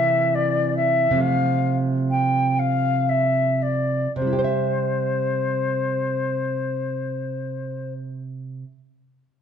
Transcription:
0.00 1.10 C3 medium
0.00 1.13 E3 medium
0.00 1.14 A#3 medium
0.00 0.36 E5 loud
0.35 0.76 D5 loud
0.77 1.22 E5 loud
1.11 4.06 C3 medium
1.11 4.08 F3 medium
1.17 4.10 A3 medium
1.17 1.77 F5 loud
2.10 2.61 G5 loud
2.59 3.10 F5 loud
3.09 3.64 E5 loud
3.62 4.15 D5 medium
4.16 8.63 C3 medium
4.16 7.93 C5 medium
4.22 8.66 G3 medium
4.27 4.38 E4 medium
4.33 8.72 G4 medium
4.39 4.44 C5 medium
4.44 8.78 E5 medium

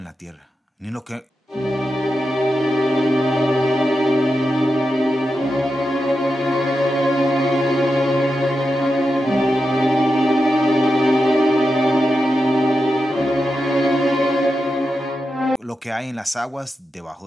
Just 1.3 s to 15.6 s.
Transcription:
1.54 2.15 C2 soft
1.54 5.37 C3 soft
1.54 5.37 D#4 soft
1.54 5.37 G4 soft
1.54 5.38 D5 soft
5.40 6.02 C#2 soft
5.40 9.24 C#3 soft
5.40 9.24 C#4 soft
5.40 9.24 F4 soft
5.40 9.24 C#5 soft
9.28 9.89 C2 soft
9.28 13.16 C3 medium
9.28 13.11 D#4 medium
9.28 13.11 G4 soft
9.28 13.11 D5 soft
13.15 13.76 C#2 soft
13.15 15.05 C#3 soft
13.15 15.05 C#4 soft
13.15 15.05 F4 soft
13.15 15.05 C#5 soft
15.09 swell soft

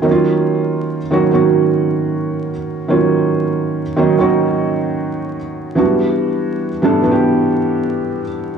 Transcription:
0.02 0.96 D#3 medium
0.02 0.96 F#3 medium
0.02 0.96 A#3 medium
0.02 0.96 C#4 medium
0.02 0.12 D#4 medium
0.11 1.00 F4 medium
1.11 1.28 D#3 medium
1.11 1.29 F#3 medium
1.11 1.29 A#3 medium
1.11 1.29 C#4 medium
1.11 1.30 F#4 medium
1.32 2.50 D#3 medium
1.32 2.50 F#3 medium
1.32 2.51 A#3 medium
1.32 2.51 C#4 medium
1.32 2.51 F#4 medium
2.88 3.82 D#3 medium
2.88 3.82 F#3 medium
2.88 3.82 A#3 medium
2.88 3.83 C#4 medium
2.88 3.83 F4 medium
3.96 4.14 D#3 medium
3.96 4.14 F#3 medium
3.96 4.14 A#3 medium
3.96 4.15 C#4 medium
3.96 4.15 D#4 medium
4.18 5.36 D#3 medium
4.18 5.37 F#3 medium
4.18 5.37 A#3 medium
4.18 5.37 C#4 medium
4.18 5.38 F#4 medium
5.75 6.68 E3 medium
5.75 5.83 F#3 medium
5.75 6.69 B3 medium
5.75 6.69 D4 medium
5.75 6.69 F#4 medium
5.82 6.71 G3 medium
6.82 7.00 E3 medium
6.82 7.00 G3 medium
6.82 7.00 B3 medium
6.82 7.01 D4 medium
6.82 7.01 A4 medium
7.02 8.21 E3 medium
7.02 8.21 G3 medium
7.02 8.22 B3 medium
7.02 8.22 D4 medium
7.02 7.09 F#4 medium
7.11 8.26 G4 medium

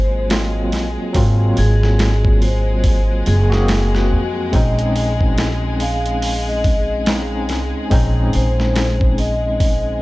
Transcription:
0.00 0.74 G#1 loud
0.00 0.26 F#3 medium
0.00 10.01 G#3 medium
0.00 0.27 A#3 medium
0.00 0.27 C4 medium
0.00 0.28 F4 medium
0.00 10.01 G#4 medium
0.00 0.26 C5 medium
0.30 1.11 F#3 medium
0.30 1.11 A#3 medium
0.30 1.11 C4 medium
0.30 1.12 F4 medium
0.30 snare loud
0.30 open hi-hat medium
0.72 0.96 A#1 medium
0.72 snare soft
0.72 open hi-hat medium
1.13 1.54 G#1 loud
1.13 3.22 F#3 medium
1.13 3.22 A#3 medium
1.13 3.23 C4 medium
1.13 3.23 F4 medium
1.13 kick loud
1.13 open hi-hat medium
1.57 3.27 G#1 medium
1.57 2.36 G#4 loud
1.57 open hi-hat medium
1.83 snare soft
1.99 snare loud
1.99 open hi-hat medium
2.25 kick loud
2.42 3.20 C5 medium
2.42 open hi-hat medium
2.84 kick loud
2.84 open hi-hat medium
3.26 4.13 F#1 medium
3.26 3.87 G#4 loud
3.26 open hi-hat medium
3.50 4.49 A#3 medium
3.50 4.50 C4 medium
3.50 4.48 F#4 loud
3.50 4.50 G#4 loud
3.50 snare medium
3.68 snare loud
3.68 open hi-hat medium
3.94 4.49 F#4 loud
3.94 snare soft
4.12 4.50 F2 medium
4.52 7.50 A#1 loud
4.52 7.02 G#3 medium
4.52 7.03 C4 medium
4.52 7.03 C#4 medium
4.52 7.04 D#4 loud
4.52 5.14 D#5 loud
4.52 kick loud
4.52 open hi-hat medium
4.79 closed hi-hat soft
4.96 open hi-hat medium
5.21 kick loud
5.38 snare loud
5.38 open hi-hat medium
5.80 6.41 F5 medium
5.80 open hi-hat medium
6.06 closed hi-hat soft
6.22 open hi-hat medium
6.49 7.02 D#5 loud
6.64 kick medium
6.64 open hi-hat medium
7.06 7.87 G#3 medium
7.06 7.88 C4 medium
7.06 7.88 C#4 medium
7.06 7.88 D#4 medium
7.06 snare loud
7.06 open hi-hat medium
7.49 7.72 C2 medium
7.49 snare soft
7.49 open hi-hat medium
7.90 8.30 A#1 loud
7.90 9.98 G#3 medium
7.90 9.99 C4 medium
7.90 9.99 C#4 medium
7.90 10.00 D#4 medium
7.90 kick loud
7.90 open hi-hat medium
8.33 10.01 A#1 medium
8.33 9.12 C5 medium
8.33 open hi-hat medium
8.60 snare soft
8.76 snare loud
8.76 open hi-hat medium
9.01 kick medium
9.18 9.97 D#5 medium
9.18 open hi-hat medium
9.60 kick loud
9.60 open hi-hat medium

